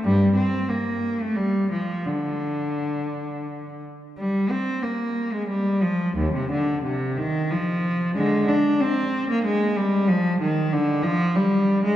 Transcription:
\new Staff \with { instrumentName = "Cello" } { \clef bass \time 3/4 \key d \phrygian \tempo 4 = 92 <g, g>8 c'8 bes8. a16 g8 f8 | d2~ d8 r8 | \key f \dorian g8 c'8 bes8. aes16 g8 f8 | ees,16 c16 d8 c8 ees8 f4 |
<d aes>8 d'8 c'8. bes16 aes8 g8 | f8 ees8 d8 f8 g8. aes16 | }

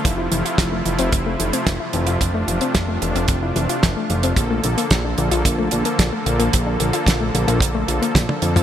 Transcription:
<<
  \new Staff \with { instrumentName = "Supersaw synth" } { \time 4/4 \key f \major \tempo 4 = 111 << { <c f a f'>1~ | <c f a f'>1 | <d f a'>1~ | <d f a'>1 | } \\ { e'1 | d'1 | bes1~ | bes1 | } >> }
  \new Staff \with { instrumentName = "Synth arpeggio sound" } { \clef bass \time 4/4 \key f \major e16 e'16 e16 f'16 e16 a16 e16 c'16 e16 a16 e16 c'16 e16 e'16 e16 f'16 | e16 a16 e16 c'16 e16 a16 e16 c'16 e16 e'16 e16 f'16 e16 a16 e16 c'16 | d16 a16 d16 bes16 d16 d'16 d16 f'16 d16 a16 d16 bes16 d16 a16 d16 bes16 | d16 d'16 d16 f'16 d16 a16 d16 bes16 d16 a16 d16 bes16 d16 d'16 d16 f'16 | }
  \new Staff \with { instrumentName = "Analog synth bass" } { \clef bass \time 4/4 \key f \major f,,8 f,,16 r16 f,,8 f,,16 f,,16 f,,8 f,,16 r16 f,,16 r16 f,,8 | f,,8 f,,16 r16 f,,8 f,,16 f,,16 f,,8 f,,16 r16 f,,16 r16 f,,8 | bes,,8 bes,,16 r16 bes,,8 bes,,16 bes,,16 bes,,8 bes,,16 r16 bes,,16 r16 bes,,8 | bes,,8 bes,,16 r16 bes,,8 bes,,16 bes,,16 bes,,8 bes,,16 r16 bes,,16 r16 f,8 | }
  \new DrumStaff \with { instrumentName = "Drums" } \drummode { \time 4/4 <hh bd>8 hh16 hh16 <hh bd sn>8 hh16 hh16 <hh bd>8 hh16 hh16 <hh bd sn>8 hh16 hh16 | <hh bd>8 hh16 hh16 <hh bd sn>8 hh16 hh16 <hh bd>8 hh16 hh16 <hh bd sn>8 hh16 hh16 | <hh bd>8 hh16 hh16 <hh bd sn>8 hh16 hh16 <hh bd>8 hh16 hh16 <hh bd sn>8 hh16 hh16 | <hh bd>8 hh16 hh16 <hh bd sn>8 hh16 hh16 <hh bd>8 hh16 hh16 <hh bd sn tommh>16 tommh16 hh16 <hh toml>16 | }
>>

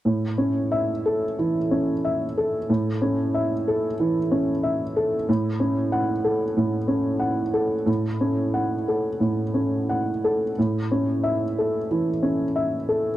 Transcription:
\new Staff \with { instrumentName = "Felt piano" } { \time 4/4 \key a \major \tempo 4 = 91 << { r4 e''4 r2 | r1 | r4 fis''4 r2 | r1 |
r4 e''4 r2 | } \\ { a,8 cis'4 a'8 e8 cis'8 e''8 a'8 | a,8 cis'8 e''8 a'8 e8 cis'8 e''8 a'8 | a,8 cis'4 a'8 a,8 cis'8 fis''8 a'8 | a,8 cis'8 fis''8 a'8 a,8 cis'8 fis''8 a'8 |
a,8 cis'4 a'8 e8 cis'8 e''8 a'8 | } >> }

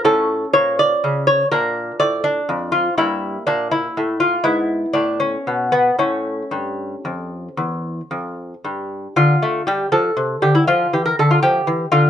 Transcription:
<<
  \new Staff \with { instrumentName = "Lute" } { \time 12/8 \key a \phrygian \tempo 4. = 81 a'4 cis''8 d''4 cis''8 bes'4 d''8 d'4 f'8 | e'4 d'8 e'4 f'8 e'4 d'8 cis'4 b8 | cis'1~ cis'8 r4. | f'4 g'8 a'4 g'16 e'16 f'8 g'16 bes'16 a'16 f'16 g'4 f'8 | }
  \new Staff \with { instrumentName = "Lute" } { \clef bass \time 12/8 \key a \phrygian << { cis'2. d'2. | bes2. b2. | a1. | r1. | } \\ { a,4 bes,4 cis4 bes,4 a,4 f,4 | g,4 bes,4 a,4 gis,4 a,4 b,4 | a,4 g,4 f,4 e,4 f,4 g,4 | d8 a8 g8 f8 c8 d8 f8 e8 d8 f8 e8 d8 | } >> }
>>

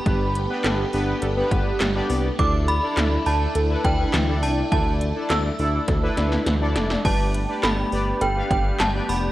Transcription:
<<
  \new Staff \with { instrumentName = "Synth bell" } { \time 4/4 \key g \mixolydian \tempo 4 = 103 b''8 r2. r8 | d'''8 b''4 a''4 g''4 a''8 | a''4 e'''2 r4 | a''4 b''4 g''8 g''8 a''8 b''8 | }
  \new Staff \with { instrumentName = "Analog polysynth" } { \time 4/4 \key g \mixolydian <b d' g' b'>8 r16 <b d' g' b'>8 r16 <b d' g' b'>8 r16 <b d' g' b'>8. r16 <b d' g' d''>8 r16 | <d' e' a' d''>8 r16 <d' e' a' d''>8 r16 <d' e' a' d''>8 r16 <d' e' a' b'>8. r16 <d' e' a' d''>8 r16 | <d' e' a' d''>8 r16 <d' e' a' d''>8 r16 <d' e' a' d''>8 r16 <d' e' a' b'>8. r16 <d' e' a' d''>8 r16 | <d' g' b' d''>8 r16 <d' g' b' d''>8 r16 <d' g' b' d''>8 r16 <d' g' b' f''>8. r16 <d' g' b' d''>8 r16 | }
  \new Staff \with { instrumentName = "String machine" } { \time 4/4 \key g \mixolydian << { <b g'>1 | <d' e'>1~ | <d' e'>1 | <b g'>1 | } \\ { a1~ | a1~ | a1~ | a1 | } >> }
  \new Staff \with { instrumentName = "Synth pluck" } { \time 4/4 \key g \mixolydian g8 r8 a'8 r8 a'8 b8 g8 b8 | e8 r8 a'8 r8 a'8 d'8 e8 d'8 | e8 r8 a'8 r8 a'8 d'8 e8 d'8 | g8 r8 a'8 r8 a'8 b8 g8 b8 | }
  \new Staff \with { instrumentName = "Analog synth bass" } { \clef bass \time 4/4 \key g \mixolydian g,,4 g,,8 g,,8 g,,8 g,,8 g,,8 c,8 | d,4 d,8 d,8 d,8 d,8 d,8 c,8 | d,4 d,8 d,8 d,8 d,8 d,8 f,,8 | g,,4 g,,8 g,,8 g,,8 g,,8 g,,8 f,,8 | }
  \new DrumStaff \with { instrumentName = "Drums" } \drummode { \time 4/4 <hh bd>8 hh8 <hc hh sn>8 hho8 hh8 <hh bd>8 <hc hh sn>8 hho8 | <hh bd>8 hh8 <hc hh sn>8 hho8 hh8 <hh bd>8 <hc hh sn>8 hho8 | <hh bd>8 hh8 <hc hh sn>8 hho8 <hh bd sn>8 <hh sn>16 sn16 <hh sn>8 <hh sn>16 sn16 | <cymc bd>8 hh8 <hc hh sn>8 hho8 hh8 <hh bd>8 <hc hh sn>8 hho8 | }
>>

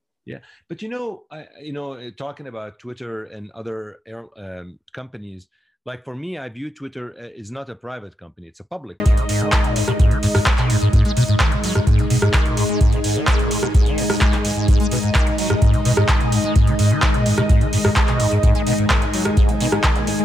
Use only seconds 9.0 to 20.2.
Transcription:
<<
  \new Staff \with { instrumentName = "String machine" } { \time 4/4 \key gis \minor \tempo 4 = 128 << { dis''1 | gis'1~ | gis'1 | dis''1~ |
dis''1 | gis''1 | } \\ { <gis dis'>1~ | <gis dis'>1~ | <gis dis'>1~ | <gis dis'>1~ |
<gis dis'>1~ | <gis dis'>1 | } >> }
  \new Staff \with { instrumentName = "Acid bass" } { \clef bass \time 4/4 \key gis \minor gis,16 cis16 gis,16 dis16 dis16 ais,16 gis,16 b,16 gis,16 dis16 gis,16 gis,16 b16 b,16 gis,16 gis,16 | gis,16 gis16 b,16 gis,16 dis16 ais,16 fis16 gis,16 gis,16 cis16 b,16 gis,16 dis16 ais,16 gis,16 gis16 | gis,16 cis16 gis,16 dis16 dis16 ais,16 gis,16 b,16 gis,16 dis16 ais,16 gis,16 gis,16 gis16 gis,16 gis,16 | gis,16 gis16 b,16 gis,16 dis16 ais,16 fis16 gis,16 gis,16 cis16 b,16 gis,16 dis16 ais,16 gis,16 gis16 |
gis,16 cis16 gis,16 dis16 dis16 ais,16 gis,16 b,16 gis,16 dis16 gis,16 gis,16 b16 b,16 gis,16 gis,16 | gis,16 gis16 b,16 gis,16 dis16 ais,16 fis16 gis,16 gis,16 cis16 b,16 gis,16 dis16 ais,16 gis,16 gis16 | }
  \new DrumStaff \with { instrumentName = "Drums" } \drummode { \time 4/4 <hh bd>16 hh16 hho16 hh16 <hc hh bd>16 hh16 hho16 <hh ss>16 <hh bd>16 hh16 hho16 <hho ss>16 <hc hh bd>16 <hc hh>16 hho16 hh16 | <hh bd>16 hh16 hho16 hh16 <hc hh bd>16 hh16 hho16 ss16 <hh bd>16 hh16 hho16 <hh ss>16 <hc hh bd>16 hh16 hho16 hh16 | <hh bd>16 hh16 hho16 hh16 <hc hh bd>16 hh16 hho16 ss16 <hh bd>16 hh16 hho16 <hho ss>16 <hc hh bd>16 <hc hh>16 hho16 hh16 | <hh bd>16 hh16 hho16 hh16 <hc hh bd>16 hh16 hho16 <hh ss>16 <hh bd>16 hh16 hho16 ss16 <hc hh bd>16 hh16 hho16 hh16 |
<hh bd>16 hh16 hho16 hh16 <hc hh bd>16 hh16 hho16 <hh ss>16 <hh bd>16 hh16 hho16 <hho ss>16 <hc hh bd>16 <hc hh>16 hho16 hh16 | <hh bd>16 hh16 hho16 hh16 <hc hh bd>16 hh16 hho16 <hh ss>16 <hh bd>16 hh16 hho16 <hh ss>16 <hc hh bd>16 hh16 hho16 hh16 | }
>>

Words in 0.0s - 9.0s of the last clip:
yeah, but you know, I, you know, uh, talking about Twitter and other um, companies, like for me, I view Twitter uh, is not a private company; it's a public